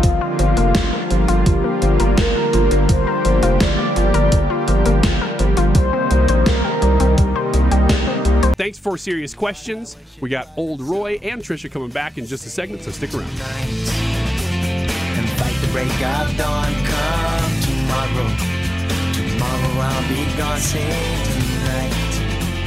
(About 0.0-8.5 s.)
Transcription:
0.00 0.19 G1 loud
0.00 5.71 D3 medium
0.00 5.71 F3 medium
0.00 0.18 F3 medium
0.00 8.54 G3 medium
0.00 5.71 A#3 medium
0.00 2.86 F4 medium
0.00 1.42 F4 loud
0.00 kick loud
0.00 closed hi-hat medium
0.21 0.36 F4 loud
0.39 0.55 G1 medium
0.39 0.56 F3 loud
0.39 closed hi-hat medium
0.57 0.73 F1 medium
0.57 0.72 A#3 loud
0.57 closed hi-hat medium
0.75 0.90 G1 loud
0.75 0.89 F3 medium
0.75 kick loud
0.75 snare loud
0.75 closed hi-hat medium
0.93 1.01 A#4 loud
1.10 1.26 G1 medium
1.10 1.25 F3 medium
1.10 closed hi-hat medium
1.28 1.44 G1 medium
1.28 1.43 F4 loud
1.28 closed hi-hat medium
1.46 1.62 G1 loud
1.46 1.63 F3 loud
1.46 2.14 G4 medium
1.46 kick loud
1.46 closed hi-hat medium
1.64 1.79 A#3 medium
1.82 1.98 G1 medium
1.82 1.97 F3 medium
1.82 closed hi-hat medium
2.00 2.15 G1 medium
2.00 2.09 A#4 loud
2.00 closed hi-hat medium
2.18 2.33 G1 loud
2.18 2.32 F3 medium
2.18 2.85 A#4 loud
2.18 kick loud
2.18 snare loud
2.18 closed hi-hat medium
2.36 2.50 F4 loud
2.53 2.69 G1 medium
2.53 2.71 F3 loud
2.53 closed hi-hat medium
2.71 2.87 G1 medium
2.71 2.86 A#3 loud
2.71 closed hi-hat medium
2.89 3.05 G1 loud
2.89 3.04 F3 medium
2.89 5.72 G4 medium
2.89 3.57 C5 loud
2.89 kick loud
2.89 closed hi-hat medium
3.07 3.16 A#4 loud
3.25 3.41 G1 medium
3.25 3.39 F3 medium
3.25 closed hi-hat medium
3.43 3.58 F1 medium
3.43 3.57 F4 loud
3.43 closed hi-hat medium
3.60 3.76 G1 loud
3.60 3.77 F3 loud
3.60 5.35 D5 loud
3.60 kick loud
3.60 snare loud
3.60 closed hi-hat medium
3.78 3.93 A#3 loud
3.96 4.12 G1 medium
3.96 4.11 F3 medium
3.96 closed hi-hat medium
4.14 4.30 G1 medium
4.14 4.23 A#4 loud
4.14 closed hi-hat medium
4.32 4.48 G1 loud
4.32 4.47 F3 medium
4.32 kick loud
4.32 closed hi-hat medium
4.50 4.64 F4 loud
4.68 4.83 G1 medium
4.68 4.85 F3 loud
4.68 closed hi-hat medium
4.86 5.01 G1 medium
4.86 5.00 A#3 loud
4.86 closed hi-hat medium
5.03 5.19 G1 loud
5.03 5.18 F3 medium
5.03 kick loud
5.03 snare loud
5.03 closed hi-hat medium
5.21 5.30 A#4 loud
5.39 5.55 G1 medium
5.39 5.54 F3 medium
5.39 closed hi-hat medium
5.57 5.73 G1 medium
5.57 5.72 F4 loud
5.57 closed hi-hat medium
5.75 5.90 C2 loud
5.75 8.54 C3 medium
5.75 8.54 D#3 medium
5.75 5.92 G3 loud
5.75 8.54 A#3 medium
5.75 8.54 D#4 medium
5.75 6.48 C5 loud
5.75 kick loud
5.75 closed hi-hat medium
5.93 6.07 C4 loud
6.11 6.26 C2 medium
6.11 6.25 G3 medium
6.11 closed hi-hat medium
6.28 6.44 A#1 medium
6.28 6.37 C5 loud
6.28 closed hi-hat medium
6.46 6.62 C2 loud
6.46 6.61 G3 medium
6.46 7.14 A#4 loud
6.46 kick loud
6.46 snare loud
6.46 closed hi-hat medium
6.64 6.79 G4 loud
6.82 6.98 C2 medium
6.82 6.99 G3 loud
6.82 closed hi-hat medium
7.00 7.15 C2 medium
7.00 7.15 C4 loud
7.00 closed hi-hat medium
7.18 7.33 C2 loud
7.18 7.32 G3 medium
7.18 8.54 G4 medium
7.18 kick loud
7.18 closed hi-hat medium
7.36 7.44 C5 loud
7.54 7.69 C2 medium
7.54 7.68 G3 medium
7.54 closed hi-hat medium
7.71 7.87 C2 medium
7.71 7.86 G4 loud
7.71 closed hi-hat medium
7.89 8.05 C2 loud
7.89 8.06 G3 loud
7.89 kick loud
7.89 snare loud
7.89 closed hi-hat medium
8.07 8.22 C4 loud
8.25 8.40 C2 medium
8.25 8.40 G3 medium
8.25 closed hi-hat medium
8.43 8.54 C2 medium
8.43 8.52 C5 loud
8.43 closed hi-hat medium

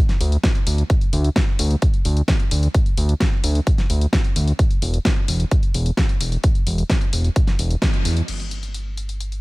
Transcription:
0.09 snare soft
0.09 closed hi-hat soft
0.21 0.37 D2 medium
0.21 open hi-hat loud
0.32 closed hi-hat medium
0.43 kick loud
0.43 snare loud
0.43 closed hi-hat medium
0.55 closed hi-hat soft
0.67 0.83 D2 medium
0.67 open hi-hat loud
0.78 closed hi-hat soft
0.90 kick loud
0.90 closed hi-hat medium
1.01 closed hi-hat soft
1.13 1.29 D2 loud
1.13 open hi-hat loud
1.24 closed hi-hat soft
1.36 kick loud
1.36 snare loud
1.36 closed hi-hat medium
1.59 1.76 D2 medium
1.59 open hi-hat loud
1.71 closed hi-hat soft
1.82 kick loud
1.82 closed hi-hat medium
1.94 closed hi-hat soft
2.05 2.22 D2 medium
2.05 open hi-hat loud
2.17 closed hi-hat medium
2.28 kick loud
2.28 snare loud
2.28 closed hi-hat medium
2.40 closed hi-hat soft
2.51 2.68 D2 medium
2.51 open hi-hat loud
2.63 closed hi-hat medium
2.74 kick loud
2.74 closed hi-hat medium
2.86 closed hi-hat soft
2.97 3.14 D2 loud
2.97 open hi-hat loud
3.09 closed hi-hat medium
3.20 kick loud
3.20 snare loud
3.20 closed hi-hat medium
3.44 3.60 D2 medium
3.44 open hi-hat loud
3.55 closed hi-hat medium
3.67 kick loud
3.67 closed hi-hat medium
3.78 snare soft
3.78 closed hi-hat soft
3.90 4.06 D2 medium
3.90 open hi-hat loud
4.01 closed hi-hat medium
4.13 kick loud
4.13 snare loud
4.13 closed hi-hat medium
4.24 closed hi-hat soft
4.36 4.52 D2 medium
4.36 open hi-hat loud
4.48 closed hi-hat medium
4.59 kick loud
4.59 closed hi-hat medium
4.71 closed hi-hat soft
4.82 4.99 E1 loud
4.82 open hi-hat loud
4.94 closed hi-hat medium
5.05 kick loud
5.05 snare loud
5.05 closed hi-hat medium
5.28 5.45 E1 medium
5.28 open hi-hat loud
5.40 closed hi-hat medium
5.51 kick loud
5.51 closed hi-hat medium
5.63 closed hi-hat soft
5.74 5.91 E1 medium
5.74 open hi-hat loud
5.86 closed hi-hat medium
5.97 kick loud
5.97 snare loud
5.97 closed hi-hat medium
6.09 closed hi-hat soft
6.21 6.37 E1 medium
6.21 open hi-hat loud
6.32 closed hi-hat medium
6.44 kick loud
6.44 closed hi-hat medium
6.55 closed hi-hat soft
6.67 6.83 E1 loud
6.67 open hi-hat loud
6.78 closed hi-hat medium
6.90 kick loud
6.90 snare loud
6.90 closed hi-hat medium
7.01 closed hi-hat soft
7.13 7.29 E1 medium
7.13 open hi-hat loud
7.24 closed hi-hat medium
7.36 kick loud
7.36 closed hi-hat medium
7.47 snare soft
7.47 closed hi-hat soft
7.59 7.76 E1 loud
7.59 open hi-hat loud
7.71 closed hi-hat medium
7.82 kick loud
7.82 snare loud
7.82 closed hi-hat medium
7.94 closed hi-hat soft
8.05 8.22 E2 medium
8.05 open hi-hat loud
8.17 closed hi-hat medium
8.28 9.40 G1 medium
8.28 closed hi-hat medium
8.28 crash medium
8.40 closed hi-hat soft
8.51 closed hi-hat medium
8.63 closed hi-hat soft
8.74 closed hi-hat medium
8.97 closed hi-hat medium
9.09 closed hi-hat soft
9.20 closed hi-hat medium
9.32 closed hi-hat soft

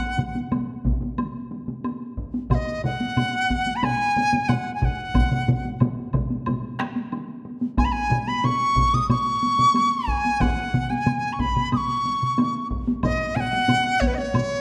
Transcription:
0.00 0.48 F#5 medium
0.18 taiko mid loud
0.18 taiko high soft
0.35 taiko high soft
0.52 taiko mid medium
0.52 taiko high medium
0.52 high woodblock soft
0.85 taiko medium
0.85 taiko mid medium
0.85 taiko high soft
1.02 taiko mid medium
1.02 taiko high soft
1.18 taiko mid medium
1.18 taiko high medium
1.18 high woodblock soft
1.51 taiko high soft
1.68 taiko mid medium
1.68 taiko high soft
1.84 taiko high medium
1.84 high woodblock soft
2.17 taiko medium
2.34 taiko high soft
2.50 2.55 F#5 medium
2.50 taiko medium
2.50 taiko low-mid loud
2.50 taiko high medium
2.50 high woodblock soft
2.54 2.81 D#5 medium
2.84 3.77 F#5 medium
2.84 taiko low-mid medium
3.00 taiko high soft
3.17 taiko low-mid medium
3.17 taiko high medium
3.17 high woodblock soft
3.50 taiko medium
3.50 taiko high soft
3.67 taiko high soft
3.76 3.85 B5 medium
3.83 4.50 G#5 medium
3.83 taiko low-mid medium
3.83 taiko high medium
3.83 high woodblock medium
4.16 taiko low-mid medium
4.16 taiko high soft
4.33 taiko low-mid medium
4.33 taiko high soft
4.48 4.74 F#5 medium
4.48 taiko low-mid medium
4.48 taiko high medium
4.48 high woodblock soft
4.74 4.81 G#5 medium
4.81 5.80 F#5 medium
4.81 4.86 G#5 medium
4.81 taiko medium
4.81 taiko low-mid medium
5.15 taiko medium
5.15 taiko low-mid medium
5.15 taiko mid medium
5.15 taiko high medium
5.15 high woodblock soft
5.31 taiko low-mid medium
5.31 taiko mid medium
5.48 taiko low-mid medium
5.48 taiko mid medium
5.48 taiko high soft
5.65 taiko high soft
5.80 taiko low-mid medium
5.80 taiko mid medium
5.80 taiko high medium
5.80 high woodblock soft
6.13 taiko medium
6.13 taiko low-mid medium
6.13 taiko mid medium
6.13 taiko high soft
6.13 high woodblock soft
6.30 taiko high soft
6.46 taiko low-mid medium
6.46 taiko mid medium
6.46 taiko high medium
6.46 high woodblock soft
6.79 taiko rim medium
6.79 taiko high soft
6.96 taiko high soft
7.12 taiko high medium
7.12 high woodblock soft
7.45 taiko high soft
7.61 taiko high medium
7.78 7.86 G#5 medium
7.78 taiko medium
7.78 taiko high medium
7.78 high woodblock soft
7.85 7.94 B5 medium
7.92 8.29 G#5 medium
8.11 taiko low-mid medium
8.11 taiko high soft
8.27 8.46 B5 medium
8.27 taiko high soft
8.44 8.96 C#6 medium
8.44 taiko low-mid medium
8.44 taiko high medium
8.44 high woodblock soft
8.76 taiko medium
8.76 taiko low-mid medium
8.76 taiko high soft
8.93 9.09 D#6 medium
8.93 taiko low-mid medium
8.93 taiko high soft
9.10 10.10 C#6 medium
9.10 taiko low-mid medium
9.10 taiko high medium
9.10 high woodblock soft
9.43 taiko high soft
9.59 taiko low-mid medium
9.59 taiko high soft
9.75 taiko high medium
9.75 high woodblock soft
10.08 10.42 G#5 medium
10.08 taiko medium
10.25 taiko high soft
10.40 10.91 F#5 medium
10.40 taiko loud
10.40 taiko high soft
10.40 high woodblock soft
10.74 taiko mid loud
10.74 taiko high soft
10.90 11.34 G#5 medium
10.90 taiko high soft
11.06 taiko mid medium
11.06 taiko high medium
11.06 high woodblock soft
11.32 11.41 C#6 medium
11.39 11.72 B5 medium
11.39 taiko medium
11.39 taiko mid medium
11.39 taiko high soft
11.56 taiko mid medium
11.56 taiko high soft
11.72 11.78 D#6 medium
11.72 taiko mid medium
11.72 taiko high medium
11.72 high woodblock soft
11.77 12.67 C#6 medium
12.05 taiko high soft
12.22 taiko mid medium
12.38 taiko high medium
12.38 high woodblock soft
12.71 taiko medium
12.87 taiko high medium
13.03 13.37 D#5 medium
13.03 taiko loud
13.03 taiko low-mid medium
13.03 taiko high medium
13.03 high woodblock soft
13.35 13.41 G#5 medium
13.35 taiko low-mid medium
13.35 taiko high medium
13.40 14.01 F#5 medium
13.53 taiko high medium
13.69 taiko low-mid medium
13.69 taiko high medium
13.69 high woodblock soft
14.00 14.08 C#5 medium
14.00 taiko medium
14.00 taiko high medium
14.07 14.16 B4 medium
14.14 14.61 C#5 medium
14.14 14.18 D#5 medium
14.14 taiko high medium
14.34 taiko low-mid medium
14.34 taiko high medium
14.34 high woodblock medium

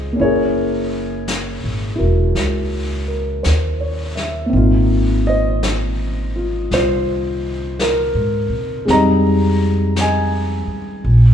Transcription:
0.00 0.14 C#2 medium
0.00 0.17 G#3 soft
0.00 0.18 C4 soft
0.00 0.18 D#4 soft
0.00 0.18 F4 soft
0.00 0.20 G#4 medium
0.00 0.22 C5 medium
0.00 0.20 D#5 medium
0.00 0.18 G5 medium
0.13 4.44 A#3 soft
0.13 4.52 C#4 soft
0.19 1.60 F#1 medium
0.19 1.94 E4 soft
0.19 1.97 A#4 medium
0.19 3.42 C#5 medium
0.19 brush sweep soft
0.24 4.56 G#4 medium
1.28 brush sweep soft
1.28 snare soft
1.28 hi-hat pedal medium
1.64 1.97 G#1 soft
1.96 4.52 E4 soft
1.96 4.52 F#4 soft
1.96 3.06 A#4 soft
2.01 2.34 E1 medium
2.35 3.40 C#2 medium
2.35 brush sweep soft
2.35 snare soft
3.08 3.64 A#4 soft
3.43 4.50 D#2 medium
3.43 4.12 C5 soft
3.43 brush sweep soft
3.43 snare soft
3.43 hi-hat pedal soft
3.81 4.37 C#5 soft
4.15 4.72 E5 soft
4.15 snare soft
4.46 8.84 A#3 soft
4.46 8.86 C4 soft
4.53 6.67 G#1 medium
4.53 8.87 D#4 soft
4.53 6.34 F4 medium
4.53 brush sweep soft
5.27 6.72 C5 soft
5.27 6.68 D#5 medium
5.63 brush sweep soft
5.63 snare soft
5.63 hi-hat pedal medium
6.36 6.73 F4 soft
6.71 8.12 C2 medium
6.71 8.86 F4 medium
6.71 7.84 C5 medium
6.71 brush sweep soft
6.71 snare soft
7.79 8.92 A#4 medium
7.79 brush sweep soft
7.79 snare soft
7.79 hi-hat pedal soft
8.14 8.49 G#2 medium
8.50 8.84 C3 medium
8.86 10.64 F2 medium
8.86 11.04 G#3 medium
8.86 11.05 C4 soft
8.86 11.06 D#4 soft
8.86 brush sweep soft
8.86 snare soft
8.90 11.06 G3 medium
8.90 10.00 D#5 medium
8.90 10.01 A#5 medium
9.96 brush sweep soft
9.96 snare soft
9.96 hi-hat pedal soft
10.01 11.03 D#5 medium
10.01 11.34 G#5 medium
10.67 muted upright bass stroke soft
11.04 11.34 A#1 medium
11.04 brush sweep soft

